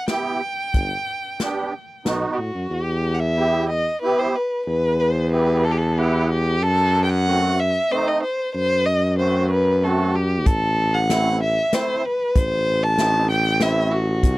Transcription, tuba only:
0.74 0.94 G1 medium
2.05 2.25 B1 medium
2.38 2.53 A2 medium
2.54 2.69 F#2 medium
2.70 3.88 E2 loud
4.67 6.63 E2 loud
6.61 7.77 F#2 loud
8.55 10.48 F#2 loud
10.46 11.60 A1 loud
12.35 14.24 A1 loud
14.23 14.37 C2 loud

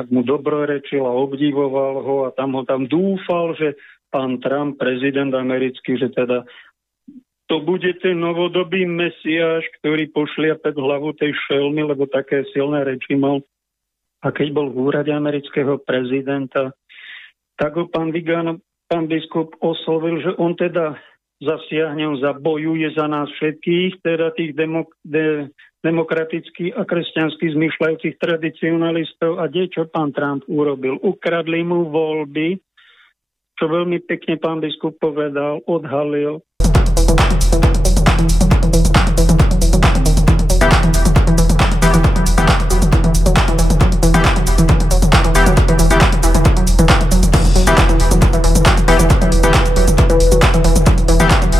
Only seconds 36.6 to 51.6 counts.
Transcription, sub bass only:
36.64 36.75 E1 medium
36.97 37.08 E1 loud
37.08 37.19 E1 medium
37.41 37.52 E1 loud
37.52 37.63 E1 medium
37.85 37.96 E1 loud
37.96 38.07 E1 medium
38.29 38.40 E1 medium
38.41 38.51 E1 medium
38.73 38.84 E1 loud
38.85 38.95 E1 medium
39.17 39.28 E1 loud
39.29 39.39 E1 medium
39.61 39.72 E1 loud
39.73 39.83 E1 medium
40.06 40.16 E1 medium
40.17 40.28 E1 medium
40.50 40.61 E1 loud
40.61 40.72 E1 medium
40.94 41.05 E1 loud
41.05 41.16 E1 medium
41.38 41.49 E1 loud
41.49 41.60 E1 medium
41.82 41.93 E1 medium
41.94 42.04 E1 medium
42.26 42.37 E1 loud
42.38 42.48 E1 medium
42.70 42.81 E1 loud
42.82 42.92 E1 medium
43.14 43.25 E1 loud
43.26 43.36 E1 medium
43.59 43.69 E1 loud
43.70 43.80 E1 medium
44.03 44.14 E1 loud
44.14 44.25 E1 medium
44.47 44.58 E1 loud
44.58 44.69 E1 medium
44.91 45.02 E1 loud
45.02 45.13 E1 medium
45.35 45.46 E1 loud
45.47 45.57 E1 medium
45.79 45.90 E1 loud
45.91 46.01 E1 medium
46.23 46.34 E1 loud
46.35 46.45 E1 medium
46.67 46.78 E1 loud
46.79 46.89 E1 medium
47.12 47.22 E1 loud
47.23 47.33 E1 medium
47.56 47.67 E1 loud
47.67 47.78 E1 medium
48.00 48.11 E1 loud
48.11 48.22 E1 medium
48.44 48.55 E1 loud
48.55 48.66 E1 medium
48.88 48.99 E1 loud
48.99 49.10 E1 medium
49.32 49.43 E1 loud
49.44 49.54 E1 medium
49.76 49.87 E1 loud
49.88 49.98 E1 medium
50.20 50.31 E1 loud
50.32 50.42 E1 medium
50.64 50.75 E1 loud
50.76 50.86 E1 medium
51.08 51.19 E1 loud
51.20 51.30 E1 medium
51.53 51.60 E1 loud

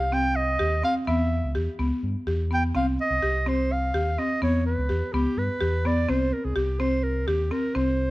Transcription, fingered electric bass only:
0.00 0.56 C2 medium
0.60 0.81 D#2 medium
1.08 1.40 E2 medium
1.44 1.54 C#2 medium
1.56 1.66 E2 medium
1.79 1.90 C#2 medium
2.03 2.14 G2 medium
2.27 2.71 E2 medium
2.75 2.96 C2 medium
3.10 3.21 C2 medium
3.23 3.90 C2 medium
3.94 4.16 D#2 medium
4.42 4.74 E2 medium
4.78 4.89 C#2 medium
4.90 5.00 E2 medium
5.13 5.24 C#2 medium
5.37 5.48 G2 medium
5.61 6.05 E2 medium
6.09 6.31 C2 medium
6.45 6.55 C2 medium
6.56 7.24 C2 medium
7.27 7.49 D#2 medium
7.76 8.08 C2 medium

